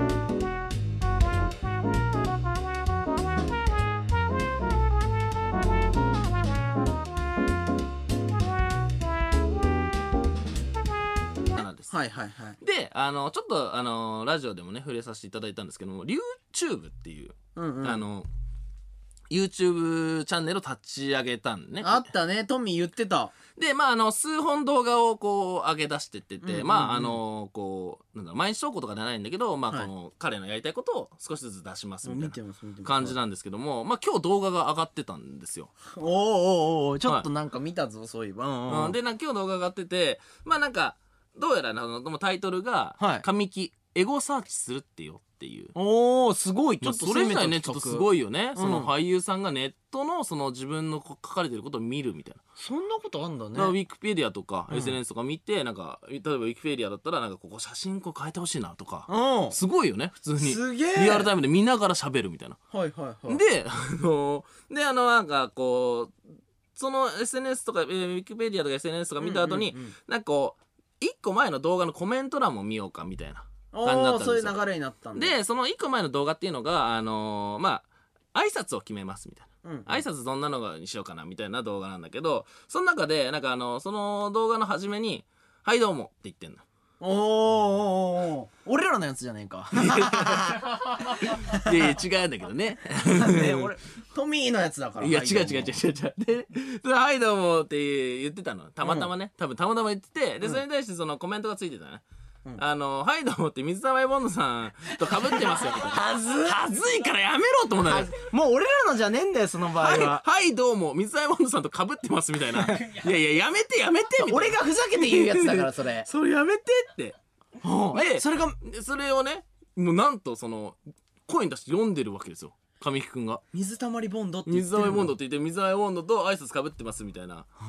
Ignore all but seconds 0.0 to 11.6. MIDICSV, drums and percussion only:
0, 0, Header, 1, 2, 480
1, 0, Start_track
1, 0, Tempo, 307377
1, 1594, Time_signature, 4, 2, 24, 8
1, 18065, End_track
2, 0, Start_track
2, 0, Title_t, "Drums"
2, 144, Note_on_c, 9, 44, 51
2, 144, Note_on_c, 9, 51, 63
2, 148, Note_on_c, 9, 36, 17
2, 300, Note_off_c, 9, 44, 0
2, 300, Note_off_c, 9, 51, 0
2, 304, Note_off_c, 9, 36, 0
2, 450, Note_on_c, 9, 51, 36
2, 606, Note_off_c, 9, 51, 0
2, 627, Note_on_c, 9, 36, 20
2, 628, Note_on_c, 9, 51, 49
2, 783, Note_off_c, 9, 36, 0
2, 784, Note_off_c, 9, 51, 0
2, 1101, Note_on_c, 9, 44, 49
2, 1101, Note_on_c, 9, 51, 58
2, 1104, Note_on_c, 9, 36, 22
2, 1257, Note_off_c, 9, 44, 0
2, 1257, Note_off_c, 9, 51, 0
2, 1260, Note_off_c, 9, 36, 0
2, 1584, Note_on_c, 9, 36, 25
2, 1585, Note_on_c, 9, 51, 60
2, 1740, Note_off_c, 9, 36, 0
2, 1741, Note_off_c, 9, 51, 0
2, 1883, Note_on_c, 9, 36, 83
2, 1883, Note_on_c, 9, 51, 76
2, 2039, Note_off_c, 9, 36, 0
2, 2040, Note_off_c, 9, 51, 0
2, 2064, Note_on_c, 9, 44, 52
2, 2220, Note_off_c, 9, 44, 0
2, 2359, Note_on_c, 9, 51, 56
2, 2515, Note_off_c, 9, 51, 0
2, 2540, Note_on_c, 9, 36, 21
2, 2697, Note_off_c, 9, 36, 0
2, 3022, Note_on_c, 9, 44, 54
2, 3022, Note_on_c, 9, 51, 60
2, 3024, Note_on_c, 9, 36, 22
2, 3178, Note_off_c, 9, 44, 0
2, 3178, Note_off_c, 9, 51, 0
2, 3181, Note_off_c, 9, 36, 0
2, 3320, Note_on_c, 9, 51, 42
2, 3476, Note_off_c, 9, 51, 0
2, 3503, Note_on_c, 9, 51, 58
2, 3505, Note_on_c, 9, 36, 20
2, 3659, Note_off_c, 9, 51, 0
2, 3661, Note_off_c, 9, 36, 0
2, 3985, Note_on_c, 9, 44, 44
2, 3985, Note_on_c, 9, 51, 60
2, 3988, Note_on_c, 9, 36, 18
2, 4141, Note_off_c, 9, 44, 0
2, 4141, Note_off_c, 9, 51, 0
2, 4144, Note_off_c, 9, 36, 0
2, 4284, Note_on_c, 9, 51, 43
2, 4440, Note_off_c, 9, 51, 0
2, 4468, Note_on_c, 9, 51, 49
2, 4471, Note_on_c, 9, 36, 20
2, 4625, Note_off_c, 9, 51, 0
2, 4627, Note_off_c, 9, 36, 0
2, 4954, Note_on_c, 9, 36, 22
2, 4954, Note_on_c, 9, 44, 62
2, 4954, Note_on_c, 9, 51, 59
2, 5110, Note_off_c, 9, 36, 0
2, 5110, Note_off_c, 9, 44, 0
2, 5110, Note_off_c, 9, 51, 0
2, 5254, Note_on_c, 9, 38, 45
2, 5410, Note_off_c, 9, 38, 0
2, 5428, Note_on_c, 9, 51, 51
2, 5434, Note_on_c, 9, 36, 22
2, 5584, Note_off_c, 9, 51, 0
2, 5590, Note_off_c, 9, 36, 0
2, 5721, Note_on_c, 9, 51, 74
2, 5729, Note_on_c, 9, 36, 70
2, 5877, Note_off_c, 9, 51, 0
2, 5886, Note_off_c, 9, 36, 0
2, 5900, Note_on_c, 9, 44, 55
2, 6056, Note_off_c, 9, 44, 0
2, 6383, Note_on_c, 9, 51, 51
2, 6387, Note_on_c, 9, 36, 19
2, 6539, Note_off_c, 9, 51, 0
2, 6544, Note_off_c, 9, 36, 0
2, 6861, Note_on_c, 9, 44, 42
2, 6861, Note_on_c, 9, 51, 62
2, 6866, Note_on_c, 9, 36, 25
2, 7018, Note_off_c, 9, 44, 0
2, 7018, Note_off_c, 9, 51, 0
2, 7022, Note_off_c, 9, 36, 0
2, 7342, Note_on_c, 9, 51, 56
2, 7344, Note_on_c, 9, 36, 23
2, 7498, Note_off_c, 9, 51, 0
2, 7500, Note_off_c, 9, 36, 0
2, 7817, Note_on_c, 9, 44, 46
2, 7817, Note_on_c, 9, 51, 56
2, 7825, Note_on_c, 9, 36, 20
2, 7973, Note_off_c, 9, 44, 0
2, 7973, Note_off_c, 9, 51, 0
2, 7981, Note_off_c, 9, 36, 0
2, 8119, Note_on_c, 9, 51, 42
2, 8276, Note_off_c, 9, 51, 0
2, 8298, Note_on_c, 9, 51, 52
2, 8306, Note_on_c, 9, 36, 21
2, 8455, Note_off_c, 9, 51, 0
2, 8462, Note_off_c, 9, 36, 0
2, 8782, Note_on_c, 9, 44, 50
2, 8782, Note_on_c, 9, 51, 64
2, 8786, Note_on_c, 9, 36, 23
2, 8938, Note_off_c, 9, 44, 0
2, 8938, Note_off_c, 9, 51, 0
2, 8942, Note_off_c, 9, 36, 0
2, 9085, Note_on_c, 9, 51, 40
2, 9241, Note_off_c, 9, 51, 0
2, 9263, Note_on_c, 9, 51, 57
2, 9268, Note_on_c, 9, 36, 18
2, 9419, Note_off_c, 9, 51, 0
2, 9424, Note_off_c, 9, 36, 0
2, 9565, Note_on_c, 9, 38, 46
2, 9721, Note_off_c, 9, 38, 0
2, 9740, Note_on_c, 9, 44, 51
2, 9740, Note_on_c, 9, 51, 56
2, 9749, Note_on_c, 9, 36, 21
2, 9896, Note_off_c, 9, 44, 0
2, 9896, Note_off_c, 9, 51, 0
2, 9905, Note_off_c, 9, 36, 0
2, 10050, Note_on_c, 9, 51, 44
2, 10053, Note_on_c, 9, 38, 40
2, 10206, Note_off_c, 9, 51, 0
2, 10209, Note_off_c, 9, 38, 0
2, 10225, Note_on_c, 9, 51, 52
2, 10230, Note_on_c, 9, 36, 21
2, 10382, Note_off_c, 9, 51, 0
2, 10386, Note_off_c, 9, 36, 0
2, 10713, Note_on_c, 9, 36, 21
2, 10714, Note_on_c, 9, 44, 49
2, 10714, Note_on_c, 9, 51, 60
2, 10869, Note_off_c, 9, 36, 0
2, 10870, Note_off_c, 9, 44, 0
2, 10870, Note_off_c, 9, 51, 0
2, 11011, Note_on_c, 9, 51, 40
2, 11167, Note_off_c, 9, 51, 0
2, 11193, Note_on_c, 9, 51, 57
2, 11195, Note_on_c, 9, 36, 25
2, 11349, Note_off_c, 9, 51, 0
2, 11351, Note_off_c, 9, 36, 0
2, 11672, Note_on_c, 9, 44, 49
2, 11672, Note_on_c, 9, 51, 57
2, 11675, Note_on_c, 9, 36, 20
2, 11829, Note_off_c, 9, 44, 0
2, 11829, Note_off_c, 9, 51, 0
2, 11831, Note_off_c, 9, 36, 0
2, 11970, Note_on_c, 9, 51, 40
2, 12126, Note_off_c, 9, 51, 0
2, 12154, Note_on_c, 9, 51, 54
2, 12155, Note_on_c, 9, 36, 16
2, 12311, Note_off_c, 9, 51, 0
2, 12312, Note_off_c, 9, 36, 0
2, 12635, Note_on_c, 9, 36, 20
2, 12635, Note_on_c, 9, 44, 58
2, 12635, Note_on_c, 9, 51, 59
2, 12791, Note_off_c, 9, 36, 0
2, 12792, Note_off_c, 9, 44, 0
2, 12792, Note_off_c, 9, 51, 0
2, 12935, Note_on_c, 9, 51, 40
2, 13092, Note_off_c, 9, 51, 0
2, 13113, Note_on_c, 9, 51, 55
2, 13114, Note_on_c, 9, 36, 21
2, 13116, Note_on_c, 9, 38, 35
2, 13269, Note_off_c, 9, 51, 0
2, 13270, Note_off_c, 9, 36, 0
2, 13272, Note_off_c, 9, 38, 0
2, 13414, Note_on_c, 9, 36, 55
2, 13570, Note_off_c, 9, 36, 0
2, 13587, Note_on_c, 9, 44, 51
2, 13587, Note_on_c, 9, 51, 61
2, 13592, Note_on_c, 9, 36, 19
2, 13743, Note_off_c, 9, 44, 0
2, 13743, Note_off_c, 9, 51, 0
2, 13748, Note_off_c, 9, 36, 0
2, 13888, Note_on_c, 9, 51, 41
2, 14044, Note_off_c, 9, 51, 0
2, 14070, Note_on_c, 9, 51, 59
2, 14073, Note_on_c, 9, 36, 18
2, 14227, Note_off_c, 9, 51, 0
2, 14229, Note_off_c, 9, 36, 0
2, 14371, Note_on_c, 9, 36, 41
2, 14527, Note_off_c, 9, 36, 0
2, 14552, Note_on_c, 9, 44, 57
2, 14552, Note_on_c, 9, 51, 63
2, 14553, Note_on_c, 9, 36, 19
2, 14708, Note_off_c, 9, 44, 0
2, 14708, Note_off_c, 9, 51, 0
2, 14709, Note_off_c, 9, 36, 0
2, 15030, Note_on_c, 9, 51, 57
2, 15032, Note_on_c, 9, 36, 17
2, 15187, Note_off_c, 9, 51, 0
2, 15188, Note_off_c, 9, 36, 0
2, 15504, Note_on_c, 9, 44, 54
2, 15504, Note_on_c, 9, 51, 62
2, 15507, Note_on_c, 9, 38, 33
2, 15510, Note_on_c, 9, 36, 24
2, 15660, Note_off_c, 9, 44, 0
2, 15660, Note_off_c, 9, 51, 0
2, 15663, Note_off_c, 9, 38, 0
2, 15666, Note_off_c, 9, 36, 0
2, 15809, Note_on_c, 9, 36, 49
2, 15965, Note_off_c, 9, 36, 0
2, 15988, Note_on_c, 9, 51, 49
2, 15990, Note_on_c, 9, 36, 21
2, 16144, Note_off_c, 9, 51, 0
2, 16147, Note_off_c, 9, 36, 0
2, 16152, Note_on_c, 9, 38, 28
2, 16309, Note_off_c, 9, 38, 0
2, 16321, Note_on_c, 9, 38, 40
2, 16473, Note_on_c, 9, 36, 21
2, 16477, Note_off_c, 9, 38, 0
2, 16481, Note_on_c, 9, 44, 65
2, 16481, Note_on_c, 9, 51, 61
2, 16630, Note_off_c, 9, 36, 0
2, 16637, Note_off_c, 9, 44, 0
2, 16637, Note_off_c, 9, 51, 0
2, 16772, Note_on_c, 9, 51, 41
2, 16928, Note_off_c, 9, 51, 0
2, 16949, Note_on_c, 9, 36, 22
2, 16950, Note_on_c, 9, 51, 60
2, 17105, Note_off_c, 9, 36, 0
2, 17106, Note_off_c, 9, 51, 0
2, 17429, Note_on_c, 9, 36, 21
2, 17429, Note_on_c, 9, 44, 54
2, 17429, Note_on_c, 9, 51, 61
2, 17585, Note_off_c, 9, 36, 0
2, 17585, Note_off_c, 9, 44, 0
2, 17585, Note_off_c, 9, 51, 0
2, 17726, Note_on_c, 9, 51, 40
2, 17883, Note_off_c, 9, 51, 0
2, 17897, Note_on_c, 9, 51, 64
2, 17905, Note_on_c, 9, 36, 25
2, 18053, Note_off_c, 9, 51, 0
2, 18062, Note_off_c, 9, 36, 0
2, 18065, End_track
0, 0, End_of_file